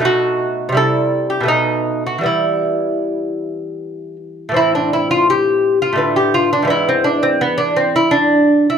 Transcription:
0, 0, Header, 1, 2, 480
1, 0, Start_track
1, 0, Key_signature, 1, "minor"
1, 0, Tempo, 724638
1, 30, Time_signature, 3, 2, 24, 8
1, 991, Tempo, 770218
1, 2910, Key_signature, 0, "minor"
1, 2911, Tempo, 710900
1, 4831, Tempo, 734394
1, 5717, End_track
2, 0, Start_track
2, 0, Title_t, "Lute"
2, 0, Program_c, 0, 24
2, 0, Note_on_c, 0, 47, 53
2, 1, Note_on_c, 0, 57, 39
2, 8, Note_on_c, 0, 63, 41
2, 33, Note_on_c, 0, 66, 79
2, 456, Note_on_c, 0, 48, 48
2, 466, Note_off_c, 0, 47, 0
2, 474, Note_off_c, 0, 57, 0
2, 478, Note_off_c, 0, 63, 0
2, 479, Note_on_c, 0, 55, 43
2, 486, Note_off_c, 0, 66, 0
2, 494, Note_on_c, 0, 64, 38
2, 510, Note_on_c, 0, 69, 78
2, 857, Note_off_c, 0, 69, 0
2, 860, Note_on_c, 0, 67, 55
2, 931, Note_on_c, 0, 47, 48
2, 947, Note_off_c, 0, 55, 0
2, 949, Note_on_c, 0, 57, 43
2, 951, Note_off_c, 0, 48, 0
2, 965, Note_on_c, 0, 59, 39
2, 970, Note_off_c, 0, 64, 0
2, 982, Note_on_c, 0, 63, 71
2, 986, Note_off_c, 0, 67, 0
2, 1325, Note_off_c, 0, 63, 0
2, 1346, Note_on_c, 0, 66, 57
2, 1419, Note_on_c, 0, 52, 43
2, 1423, Note_off_c, 0, 47, 0
2, 1432, Note_off_c, 0, 57, 0
2, 1436, Note_on_c, 0, 55, 36
2, 1439, Note_off_c, 0, 59, 0
2, 1451, Note_on_c, 0, 59, 34
2, 1463, Note_off_c, 0, 66, 0
2, 1466, Note_on_c, 0, 64, 58
2, 2651, Note_off_c, 0, 64, 0
2, 2856, Note_on_c, 0, 45, 42
2, 2863, Note_off_c, 0, 52, 0
2, 2871, Note_off_c, 0, 55, 0
2, 2873, Note_on_c, 0, 52, 39
2, 2879, Note_off_c, 0, 59, 0
2, 2888, Note_on_c, 0, 60, 36
2, 2903, Note_on_c, 0, 64, 67
2, 3025, Note_off_c, 0, 64, 0
2, 3028, Note_on_c, 0, 62, 58
2, 3149, Note_off_c, 0, 62, 0
2, 3151, Note_on_c, 0, 64, 60
2, 3267, Note_off_c, 0, 64, 0
2, 3269, Note_on_c, 0, 65, 70
2, 3394, Note_off_c, 0, 65, 0
2, 3399, Note_on_c, 0, 67, 80
2, 3743, Note_off_c, 0, 67, 0
2, 3750, Note_on_c, 0, 65, 59
2, 3814, Note_off_c, 0, 45, 0
2, 3822, Note_on_c, 0, 45, 50
2, 3828, Note_off_c, 0, 52, 0
2, 3836, Note_off_c, 0, 60, 0
2, 3842, Note_on_c, 0, 50, 41
2, 3855, Note_on_c, 0, 59, 40
2, 3981, Note_off_c, 0, 65, 0
2, 3981, Note_on_c, 0, 67, 58
2, 4103, Note_on_c, 0, 65, 67
2, 4107, Note_off_c, 0, 67, 0
2, 4225, Note_off_c, 0, 65, 0
2, 4227, Note_on_c, 0, 62, 69
2, 4291, Note_off_c, 0, 45, 0
2, 4294, Note_on_c, 0, 44, 49
2, 4305, Note_off_c, 0, 50, 0
2, 4308, Note_on_c, 0, 52, 44
2, 4319, Note_off_c, 0, 59, 0
2, 4327, Note_on_c, 0, 59, 41
2, 4343, Note_off_c, 0, 62, 0
2, 4346, Note_on_c, 0, 64, 74
2, 4469, Note_off_c, 0, 64, 0
2, 4470, Note_on_c, 0, 60, 64
2, 4576, Note_on_c, 0, 62, 67
2, 4591, Note_off_c, 0, 60, 0
2, 4701, Note_on_c, 0, 60, 65
2, 4703, Note_off_c, 0, 62, 0
2, 4817, Note_off_c, 0, 59, 0
2, 4825, Note_on_c, 0, 59, 70
2, 4826, Note_off_c, 0, 60, 0
2, 4933, Note_on_c, 0, 62, 67
2, 4945, Note_off_c, 0, 59, 0
2, 5056, Note_on_c, 0, 60, 61
2, 5057, Note_off_c, 0, 62, 0
2, 5178, Note_off_c, 0, 60, 0
2, 5182, Note_on_c, 0, 64, 67
2, 5282, Note_on_c, 0, 62, 76
2, 5301, Note_off_c, 0, 64, 0
2, 5646, Note_off_c, 0, 62, 0
2, 5666, Note_on_c, 0, 64, 67
2, 5717, Note_off_c, 0, 44, 0
2, 5717, Note_off_c, 0, 52, 0
2, 5717, Note_off_c, 0, 64, 0
2, 5717, End_track
0, 0, End_of_file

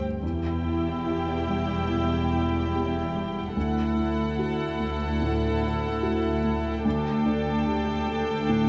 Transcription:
0, 0, Header, 1, 7, 480
1, 0, Start_track
1, 0, Tempo, 840336
1, 130, Time_signature, 4, 2, 24, 8
1, 1089, Tempo, 824176
1, 5034, End_track
2, 0, Start_track
2, 0, Title_t, "Violin section"
2, 0, Program_c, 0, 48
2, 128, Note_on_c, 0, 79, 45
2, 2026, Note_off_c, 0, 79, 0
2, 2051, Note_on_c, 0, 78, 52
2, 3945, Note_off_c, 0, 78, 0
2, 3970, Note_on_c, 0, 79, 53
2, 5034, Note_off_c, 0, 79, 0
2, 5034, End_track
3, 0, Start_track
3, 0, Title_t, "Violin section"
3, 0, Program_c, 1, 48
3, 129, Note_on_c, 1, 67, 47
3, 2026, Note_off_c, 1, 67, 0
3, 2051, Note_on_c, 1, 69, 49
3, 3964, Note_off_c, 1, 69, 0
3, 3971, Note_on_c, 1, 69, 68
3, 5034, Note_off_c, 1, 69, 0
3, 5034, End_track
4, 0, Start_track
4, 0, Title_t, "Viola section"
4, 0, Program_c, 2, 48
4, 127, Note_on_c, 2, 64, 52
4, 2025, Note_off_c, 2, 64, 0
4, 2054, Note_on_c, 2, 64, 54
4, 3946, Note_off_c, 2, 64, 0
4, 3963, Note_on_c, 2, 62, 66
4, 5034, Note_off_c, 2, 62, 0
4, 5034, End_track
5, 0, Start_track
5, 0, Title_t, "Felt piano"
5, 0, Program_c, 3, 0
5, 0, Control_c, 3, 64, 127
5, 0, Note_on_c, 3, 43, 37
5, 0, Note_on_c, 3, 55, 31
5, 0, Note_on_c, 3, 62, 41
5, 0, Note_on_c, 3, 67, 36
5, 129, Note_off_c, 3, 55, 0
5, 131, Note_on_c, 3, 40, 50
5, 139, Control_c, 3, 64, 0
5, 141, Note_off_c, 3, 43, 0
5, 141, Note_off_c, 3, 62, 0
5, 141, Note_off_c, 3, 67, 0
5, 231, Control_c, 3, 64, 127
5, 371, Note_on_c, 3, 64, 40
5, 609, Note_on_c, 3, 67, 38
5, 755, Note_off_c, 3, 64, 0
5, 849, Note_on_c, 3, 55, 34
5, 993, Note_off_c, 3, 67, 0
5, 1067, Note_off_c, 3, 40, 0
5, 1087, Note_on_c, 3, 47, 38
5, 1234, Note_off_c, 3, 55, 0
5, 1331, Note_on_c, 3, 64, 42
5, 1474, Note_off_c, 3, 47, 0
5, 1573, Note_on_c, 3, 67, 45
5, 1714, Note_off_c, 3, 64, 0
5, 1813, Note_on_c, 3, 55, 35
5, 1955, Note_off_c, 3, 67, 0
5, 2051, Note_off_c, 3, 55, 0
5, 2055, Note_on_c, 3, 38, 53
5, 2059, Control_c, 3, 64, 0
5, 2167, Control_c, 3, 64, 127
5, 2295, Note_on_c, 3, 64, 45
5, 2535, Note_on_c, 3, 66, 50
5, 2676, Note_off_c, 3, 64, 0
5, 2771, Note_on_c, 3, 57, 45
5, 2918, Note_off_c, 3, 66, 0
5, 2991, Note_off_c, 3, 38, 0
5, 3018, Note_on_c, 3, 45, 47
5, 3157, Note_off_c, 3, 57, 0
5, 3257, Note_on_c, 3, 64, 55
5, 3399, Note_off_c, 3, 45, 0
5, 3489, Note_on_c, 3, 66, 51
5, 3637, Note_off_c, 3, 64, 0
5, 3727, Note_on_c, 3, 57, 50
5, 3872, Note_off_c, 3, 66, 0
5, 3966, Note_off_c, 3, 57, 0
5, 3969, Note_on_c, 3, 38, 60
5, 3978, Control_c, 3, 64, 0
5, 4074, Control_c, 3, 64, 127
5, 4202, Note_on_c, 3, 62, 51
5, 4442, Note_on_c, 3, 67, 46
5, 4588, Note_off_c, 3, 62, 0
5, 4684, Note_on_c, 3, 57, 39
5, 4829, Note_off_c, 3, 67, 0
5, 4905, Note_off_c, 3, 38, 0
5, 4924, Note_on_c, 3, 45, 44
5, 5034, Note_off_c, 3, 45, 0
5, 5034, Note_off_c, 3, 57, 0
5, 5034, End_track
6, 0, Start_track
6, 0, Title_t, "Cello section"
6, 0, Program_c, 4, 48
6, 136, Note_on_c, 4, 40, 57
6, 2030, Note_off_c, 4, 40, 0
6, 2055, Note_on_c, 4, 38, 57
6, 3965, Note_off_c, 4, 38, 0
6, 3972, Note_on_c, 4, 38, 66
6, 5034, Note_off_c, 4, 38, 0
6, 5034, End_track
7, 0, Start_track
7, 0, Title_t, "Double bass section"
7, 0, Program_c, 5, 48
7, 136, Note_on_c, 5, 28, 41
7, 2030, Note_off_c, 5, 28, 0
7, 2047, Note_on_c, 5, 38, 49
7, 3965, Note_off_c, 5, 38, 0
7, 3972, Note_on_c, 5, 38, 52
7, 5034, Note_off_c, 5, 38, 0
7, 5034, End_track
0, 0, End_of_file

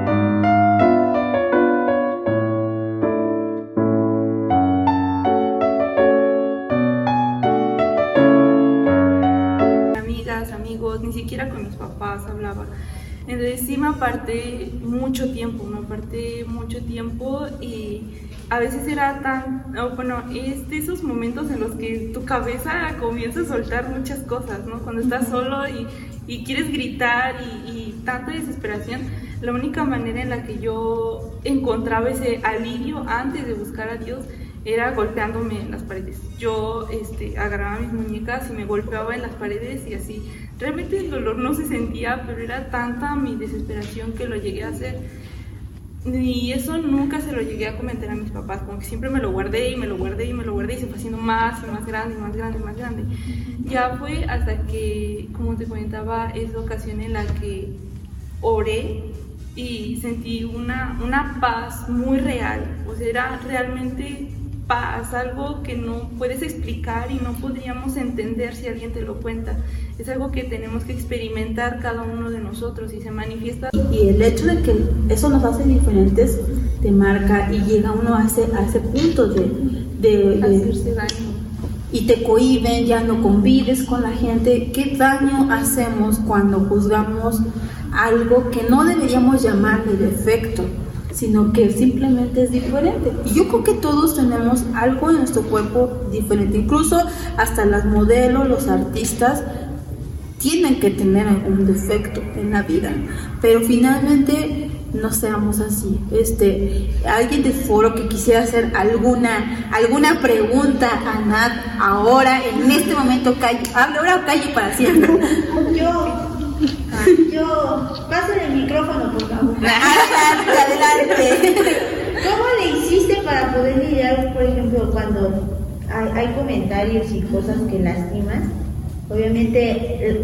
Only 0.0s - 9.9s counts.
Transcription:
0, 0, Header, 1, 2, 480
1, 0, Start_track
1, 0, Tempo, 722892
1, 56, Time_signature, 3, 2, 24, 8
1, 1016, Tempo, 743494
1, 3416, Tempo, 722892
1, 6536, End_track
2, 0, Start_track
2, 0, Title_t, "Grand piano"
2, 0, Program_c, 0, 0
2, 44, Note_on_c, 0, 74, 75
2, 53, Note_on_c, 0, 44, 57
2, 264, Note_off_c, 0, 74, 0
2, 288, Note_on_c, 0, 77, 82
2, 518, Note_off_c, 0, 44, 0
2, 527, Note_on_c, 0, 76, 79
2, 531, Note_off_c, 0, 77, 0
2, 536, Note_on_c, 0, 59, 44
2, 539, Note_on_c, 0, 62, 42
2, 540, Note_on_c, 0, 65, 48
2, 759, Note_on_c, 0, 74, 70
2, 770, Note_off_c, 0, 76, 0
2, 883, Note_off_c, 0, 59, 0
2, 885, Note_off_c, 0, 62, 0
2, 885, Note_off_c, 0, 65, 0
2, 887, Note_off_c, 0, 74, 0
2, 889, Note_on_c, 0, 73, 68
2, 1011, Note_on_c, 0, 71, 65
2, 1013, Note_off_c, 0, 73, 0
2, 1014, Note_on_c, 0, 59, 42
2, 1019, Note_on_c, 0, 62, 40
2, 1022, Note_on_c, 0, 65, 47
2, 1229, Note_off_c, 0, 71, 0
2, 1241, Note_on_c, 0, 73, 60
2, 1362, Note_off_c, 0, 59, 0
2, 1365, Note_off_c, 0, 62, 0
2, 1367, Note_off_c, 0, 65, 0
2, 1391, Note_off_c, 0, 73, 0
2, 1488, Note_on_c, 0, 73, 60
2, 1494, Note_on_c, 0, 45, 42
2, 1965, Note_off_c, 0, 45, 0
2, 1975, Note_on_c, 0, 74, 44
2, 1977, Note_off_c, 0, 73, 0
2, 1980, Note_on_c, 0, 57, 33
2, 1983, Note_on_c, 0, 62, 34
2, 1984, Note_on_c, 0, 64, 38
2, 2266, Note_off_c, 0, 74, 0
2, 2328, Note_off_c, 0, 57, 0
2, 2330, Note_off_c, 0, 62, 0
2, 2330, Note_off_c, 0, 64, 0
2, 2459, Note_on_c, 0, 57, 32
2, 2460, Note_on_c, 0, 45, 45
2, 2463, Note_on_c, 0, 61, 31
2, 2464, Note_on_c, 0, 64, 32
2, 2917, Note_off_c, 0, 57, 0
2, 2919, Note_off_c, 0, 61, 0
2, 2919, Note_off_c, 0, 64, 0
2, 2929, Note_off_c, 0, 45, 0
2, 2935, Note_on_c, 0, 78, 63
2, 2940, Note_on_c, 0, 42, 44
2, 3153, Note_off_c, 0, 78, 0
2, 3172, Note_on_c, 0, 81, 68
2, 3388, Note_off_c, 0, 81, 0
2, 3401, Note_off_c, 0, 42, 0
2, 3415, Note_on_c, 0, 78, 66
2, 3420, Note_on_c, 0, 57, 38
2, 3423, Note_on_c, 0, 61, 38
2, 3426, Note_on_c, 0, 66, 42
2, 3560, Note_off_c, 0, 78, 0
2, 3657, Note_on_c, 0, 76, 68
2, 3767, Note_off_c, 0, 57, 0
2, 3769, Note_off_c, 0, 61, 0
2, 3771, Note_off_c, 0, 66, 0
2, 3779, Note_off_c, 0, 76, 0
2, 3781, Note_on_c, 0, 74, 63
2, 3896, Note_on_c, 0, 73, 70
2, 3901, Note_off_c, 0, 74, 0
2, 3902, Note_on_c, 0, 57, 43
2, 3908, Note_on_c, 0, 61, 41
2, 3910, Note_on_c, 0, 66, 44
2, 4249, Note_off_c, 0, 57, 0
2, 4253, Note_off_c, 0, 61, 0
2, 4254, Note_off_c, 0, 66, 0
2, 4379, Note_on_c, 0, 74, 70
2, 4381, Note_off_c, 0, 73, 0
2, 4386, Note_on_c, 0, 47, 53
2, 4623, Note_off_c, 0, 74, 0
2, 4624, Note_on_c, 0, 80, 79
2, 4768, Note_off_c, 0, 80, 0
2, 4852, Note_off_c, 0, 47, 0
2, 4864, Note_on_c, 0, 78, 75
2, 4870, Note_on_c, 0, 57, 44
2, 4875, Note_on_c, 0, 62, 48
2, 4876, Note_on_c, 0, 66, 52
2, 5102, Note_on_c, 0, 76, 84
2, 5103, Note_off_c, 0, 78, 0
2, 5211, Note_off_c, 0, 57, 0
2, 5215, Note_off_c, 0, 62, 0
2, 5215, Note_off_c, 0, 66, 0
2, 5222, Note_off_c, 0, 76, 0
2, 5226, Note_on_c, 0, 74, 76
2, 5344, Note_off_c, 0, 74, 0
2, 5345, Note_on_c, 0, 73, 84
2, 5352, Note_on_c, 0, 57, 47
2, 5354, Note_on_c, 0, 49, 62
2, 5356, Note_on_c, 0, 64, 46
2, 5361, Note_on_c, 0, 69, 45
2, 5793, Note_off_c, 0, 73, 0
2, 5797, Note_off_c, 0, 57, 0
2, 5799, Note_off_c, 0, 64, 0
2, 5801, Note_off_c, 0, 69, 0
2, 5810, Note_off_c, 0, 49, 0
2, 5815, Note_on_c, 0, 73, 68
2, 5823, Note_on_c, 0, 42, 58
2, 6056, Note_off_c, 0, 73, 0
2, 6058, Note_on_c, 0, 78, 74
2, 6274, Note_off_c, 0, 78, 0
2, 6285, Note_off_c, 0, 42, 0
2, 6300, Note_on_c, 0, 76, 73
2, 6306, Note_on_c, 0, 57, 41
2, 6311, Note_on_c, 0, 61, 45
2, 6313, Note_on_c, 0, 66, 47
2, 6515, Note_off_c, 0, 76, 0
2, 6536, Note_off_c, 0, 57, 0
2, 6536, Note_off_c, 0, 61, 0
2, 6536, Note_off_c, 0, 66, 0
2, 6536, End_track
0, 0, End_of_file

